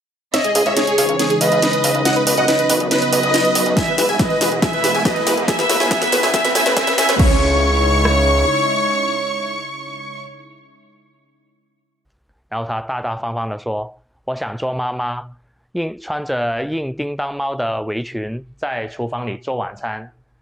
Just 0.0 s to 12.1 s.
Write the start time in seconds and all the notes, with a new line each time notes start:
0.34 C#3 E3 G#3 D#4 C#5 D#5 E5, snare, closed hi-hat, riser
0.44 G#4, closed hi-hat
0.55 C#2 G#4, open hi-hat
0.66 C#2 C#5 E5, closed hi-hat
0.77 G#4 C#5, snare, closed hi-hat
0.87 G#4, closed hi-hat
0.98 C#2 G#4, open hi-hat
1.09 C#2, closed hi-hat
1.19 G#4, snare, closed hi-hat
1.30 G#4, closed hi-hat
1.41 C#2 B4 D#5, open hi-hat
1.52 C#2, closed hi-hat
1.62 snare, closed hi-hat
1.73 closed hi-hat
1.84 C#2 D#5, open hi-hat
1.95 C#2, closed hi-hat
2.05 F#3 B3 D#5 F#5, snare, closed hi-hat
2.16 B4, closed hi-hat
2.27 B1 B4 D#5, open hi-hat
2.37 B1 D#5 F#5, closed hi-hat
2.48 B4, snare, closed hi-hat
2.59 B4, closed hi-hat
2.70 B1 B4, open hi-hat
2.80 B1, closed hi-hat
2.91 B4 D#5, snare, closed hi-hat
3.02 B4, closed hi-hat
3.12 B1 B4 D#5, open hi-hat
3.23 B1, closed hi-hat
3.34 snare, closed hi-hat
3.45 closed hi-hat
3.55 B1, open hi-hat
3.66 B1, closed hi-hat
3.77 B2 E3 G#3 E4 E5 G#5, kick, snare, closed hi-hat
3.87 B4, closed hi-hat
3.98 E1 B4, snare, open hi-hat
4.09 E1 E5 G#5, closed hi-hat
4.19 B4 D#5, kick, snare, closed hi-hat
4.30 B4, closed hi-hat
4.41 E1 B4, snare, open hi-hat
4.52 E1, closed hi-hat
4.62 E5 G#5, kick, snare, closed hi-hat
4.73 B4, closed hi-hat
4.84 E1 B4, snare, open hi-hat
4.94 E1 E5 G#5, closed hi-hat
5.05 B4 D#5, kick, snare, closed hi-hat
5.16 B4, closed hi-hat
5.27 E1 B4, snare, open hi-hat
5.37 E1, closed hi-hat
5.48 C#3 A3 B3 E5 G#5, kick, snare, closed hi-hat
5.59 B4, snare, closed hi-hat
5.70 A1 B4, snare, open hi-hat
5.80 A1 E5 G#5, snare, closed hi-hat
5.91 E5 G#5, kick, snare, closed hi-hat
6.02 B4, snare, closed hi-hat
6.12 A1 B4, snare, open hi-hat
6.23 A1 E5 G#5, snare
6.34 E5 G#5, kick, snare, closed hi-hat
6.45 B4, snare, closed hi-hat
6.55 A1 E5 G#5, snare, open hi-hat
6.66 A1 B4, snare
6.77 E5 G#5, kick, snare, closed hi-hat
6.87 B4, snare, closed hi-hat
6.98 A1 E5 G#5, snare, open hi-hat
7.09 A1 B4, snare, closed hi-hat
7.19 C#2 C#3 G#3 D#4 E4 C#5 C#6, kick, crash
8.05 cross-stick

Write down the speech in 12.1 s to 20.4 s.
然后他大大方方的说：“我想做妈妈，印穿着印叮当猫的围裙，在厨房里做晚餐，